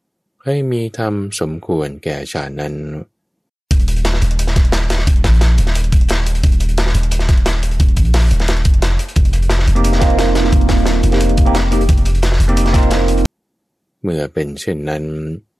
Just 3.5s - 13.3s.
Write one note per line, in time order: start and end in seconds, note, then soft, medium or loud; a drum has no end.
3.71 4.21 D#1 medium
3.71 kick loud
3.71 closed hi-hat medium
3.80 closed hi-hat soft
3.88 closed hi-hat medium
3.96 closed hi-hat soft
4.05 snare loud
4.05 closed hi-hat medium
4.14 snare medium
4.22 5.06 D#1 medium
4.22 closed hi-hat medium
4.31 closed hi-hat soft
4.39 closed hi-hat medium
4.47 snare soft
4.47 closed hi-hat soft
4.56 kick medium
4.56 snare soft
4.56 closed hi-hat medium
4.65 closed hi-hat soft
4.72 snare loud
4.72 closed hi-hat medium
4.90 snare medium
4.90 closed hi-hat medium
4.98 snare soft
5.07 5.26 D#1 loud
5.07 kick loud
5.07 closed hi-hat medium
5.16 closed hi-hat soft
5.24 5.57 A#1 medium
5.24 kick medium
5.24 snare medium
5.24 closed hi-hat medium
5.33 closed hi-hat soft
5.41 snare medium
5.41 closed hi-hat medium
5.58 6.42 D#1 medium
5.58 closed hi-hat medium
5.67 snare soft
5.67 closed hi-hat soft
5.75 closed hi-hat medium
5.84 closed hi-hat soft
5.92 kick loud
5.92 closed hi-hat medium
6.01 closed hi-hat soft
6.09 snare loud
6.09 closed hi-hat medium
6.26 closed hi-hat medium
6.35 closed hi-hat soft
6.43 6.93 D#1 loud
6.43 kick loud
6.43 closed hi-hat medium
6.52 closed hi-hat soft
6.60 closed hi-hat medium
6.69 closed hi-hat soft
6.78 snare loud
6.78 closed hi-hat medium
6.87 snare medium
6.94 7.79 D#1 medium
6.94 closed hi-hat medium
7.03 closed hi-hat soft
7.11 closed hi-hat medium
7.19 snare soft
7.19 closed hi-hat soft
7.29 kick loud
7.29 snare soft
7.29 closed hi-hat medium
7.37 closed hi-hat soft
7.46 snare loud
7.46 closed hi-hat medium
7.63 closed hi-hat medium
7.71 closed hi-hat soft
7.80 7.98 D#1 loud
7.80 kick loud
7.80 closed hi-hat medium
7.88 closed hi-hat soft
7.96 8.30 A#1 medium
7.96 kick medium
7.96 closed hi-hat medium
8.05 closed hi-hat soft
8.14 snare loud
8.14 closed hi-hat medium
8.14 open hi-hat medium
8.31 8.67 D#1 medium
8.31 closed hi-hat medium
8.40 snare soft
8.40 closed hi-hat soft
8.48 snare loud
8.48 closed hi-hat medium
8.57 closed hi-hat soft
8.65 8.98 F1 medium
8.65 kick loud
8.65 closed hi-hat medium
8.74 closed hi-hat soft
8.82 snare loud
8.82 closed hi-hat medium
8.99 closed hi-hat medium
9.08 closed hi-hat soft
9.16 9.66 F1 loud
9.16 kick loud
9.16 closed hi-hat medium
9.25 closed hi-hat soft
9.33 closed hi-hat medium
9.42 closed hi-hat soft
9.50 snare loud
9.50 closed hi-hat medium
9.59 snare medium
9.67 10.51 F1 medium
9.67 closed hi-hat medium
9.75 9.98 A#3 medium
9.75 9.99 C4 medium
9.75 10.00 D#4 medium
9.75 10.00 G4 loud
9.75 closed hi-hat soft
9.84 closed hi-hat medium
9.93 snare soft
9.93 closed hi-hat soft
10.00 11.09 A#3 medium
10.00 11.10 C4 medium
10.00 11.11 D#4 medium
10.00 11.11 F4 loud
10.00 kick medium
10.00 snare soft
10.00 closed hi-hat medium
10.10 closed hi-hat soft
10.19 snare loud
10.19 closed hi-hat medium
10.35 snare medium
10.35 closed hi-hat medium
10.44 snare soft
10.52 10.71 F1 loud
10.52 kick loud
10.52 closed hi-hat medium
10.61 closed hi-hat soft
10.69 11.02 D#1 medium
10.69 kick medium
10.69 snare loud
10.69 closed hi-hat medium
10.78 closed hi-hat soft
10.86 snare loud
10.86 closed hi-hat medium
11.03 11.88 F1 medium
11.03 closed hi-hat medium
11.11 11.44 A#3 medium
11.11 11.44 C4 medium
11.11 11.45 D#4 medium
11.11 11.45 G4 medium
11.11 snare soft
11.11 closed hi-hat soft
11.21 closed hi-hat medium
11.29 closed hi-hat soft
11.37 kick medium
11.37 closed hi-hat medium
11.45 11.56 A#3 medium
11.45 11.56 C4 medium
11.45 11.57 D#4 medium
11.45 11.57 G4 loud
11.45 closed hi-hat soft
11.55 snare loud
11.55 closed hi-hat medium
11.71 11.82 A#3 medium
11.71 11.82 C4 medium
11.71 11.82 D#4 medium
11.71 11.82 G4 loud
11.71 closed hi-hat medium
11.81 closed hi-hat soft
11.89 12.39 F1 loud
11.89 kick loud
11.89 closed hi-hat medium
11.97 closed hi-hat soft
12.05 closed hi-hat medium
12.15 closed hi-hat soft
12.23 snare loud
12.23 closed hi-hat medium
12.32 snare medium
12.40 13.24 F1 medium
12.40 closed hi-hat medium
12.48 12.71 A#3 medium
12.48 12.72 C4 medium
12.48 12.72 D#4 medium
12.48 12.73 G4 loud
12.48 closed hi-hat soft
12.57 closed hi-hat medium
12.66 snare soft
12.66 closed hi-hat soft
12.73 13.26 A#3 loud
12.73 13.26 C4 medium
12.73 13.26 D#4 medium
12.73 13.26 F4 loud
12.73 kick medium
12.73 snare soft
12.73 closed hi-hat medium
12.83 closed hi-hat soft
12.91 snare loud
12.91 closed hi-hat medium
13.08 closed hi-hat medium
13.17 closed hi-hat soft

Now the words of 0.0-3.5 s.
ให้มีธรรมสมควรแก่ฌานนั้น